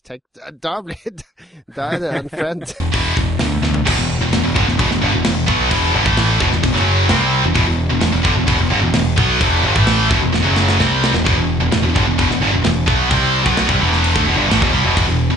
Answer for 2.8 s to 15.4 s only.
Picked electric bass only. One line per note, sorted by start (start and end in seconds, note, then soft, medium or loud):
2.94 3.12 E1 medium
3.17 3.35 E1 medium
3.39 3.57 D2 medium
3.62 3.80 D2 medium
3.87 3.96 E1 loud
3.97 4.19 E1 medium
4.19 4.31 E1 medium
4.33 4.43 E1 medium
4.44 4.55 E1 medium
4.56 4.66 G1 loud
4.67 4.78 E1 medium
4.79 4.90 E1 loud
4.90 5.01 E1 medium
5.03 5.13 G1 loud
5.14 5.24 E1 medium
5.26 5.47 E1 medium
5.48 5.70 B1 medium
5.71 5.93 E1 loud
5.94 6.05 G1 loud
6.06 6.38 A1 medium
6.41 6.51 E1 loud
6.51 6.62 E1 medium
6.64 6.74 E1 medium
6.75 7.07 F#1 medium
7.10 7.42 C2 medium
7.44 7.54 E1 medium
7.55 7.66 E1 medium
7.68 7.89 E1 medium
7.91 8.01 E1 medium
8.02 8.13 E1 medium
8.14 8.24 E1 medium
8.25 8.36 G1 loud
8.37 8.47 E1 medium
8.47 8.59 E1 loud
8.59 8.70 E1 medium
8.70 8.82 G1 loud
8.83 8.92 E1 medium
8.93 9.15 E1 medium
9.18 9.39 B1 medium
9.41 9.62 E1 medium
9.63 9.74 G1 loud
9.76 10.08 A1 medium
10.10 10.21 E1 loud
10.22 10.33 E1 medium
10.34 10.44 E1 medium
10.45 10.78 F#1 loud
10.80 11.12 C2 loud
11.13 11.25 E1 medium
11.27 11.35 E1 medium
11.36 11.58 E1 medium
11.60 11.71 E1 medium
11.71 11.82 E1 medium
11.82 11.94 E1 medium
11.96 12.06 G1 loud
12.07 12.18 E1 medium
12.19 12.29 E1 loud
12.29 12.41 E1 medium
12.41 12.52 G1 loud
12.54 12.64 E1 medium
12.65 12.87 E1 medium
12.87 13.09 B1 loud
13.11 13.44 C2 medium
13.46 13.68 B1 loud
13.69 13.80 C2 loud
13.81 14.13 E1 loud
14.16 14.25 D2 loud
14.25 14.36 E1 loud
14.37 14.48 G1 loud
14.49 14.60 A1 loud
14.62 14.73 E1 loud
14.73 14.84 C2 loud
14.84 14.96 E1 loud
14.97 15.07 E1 medium
15.08 15.30 E1 medium
15.32 15.37 E1 medium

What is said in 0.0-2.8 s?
Tenk, da, blir, da er det en friend